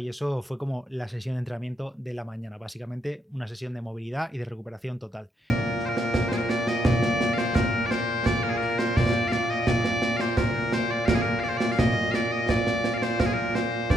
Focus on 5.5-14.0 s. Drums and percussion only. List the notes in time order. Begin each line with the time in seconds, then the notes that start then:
5.79 snare
5.97 snare
6.14 concert bass drum, snare
6.32 snare
6.50 snare
6.67 snare
6.85 concert bass drum, snare
7.03 snare
7.21 snare
7.38 snare
7.55 concert bass drum, snare
7.91 snare
8.26 concert bass drum, snare
8.61 snare
8.79 snare
8.97 concert bass drum, snare
9.32 snare
9.67 concert bass drum, snare
9.84 snare
10.02 snare
10.20 snare
10.37 concert bass drum, snare
10.72 snare
11.08 concert bass drum, snare
11.43 snare
11.60 snare
11.79 concert bass drum, snare
12.14 snare
12.49 concert bass drum, snare
12.67 snare
12.84 snare
13.02 snare
13.20 concert bass drum, snare
13.55 snare
13.90 concert bass drum, snare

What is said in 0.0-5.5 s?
Y eso fue como la sesión de entrenamiento de la mañana. Básicamente una sesión de movilidad y de recuperación total.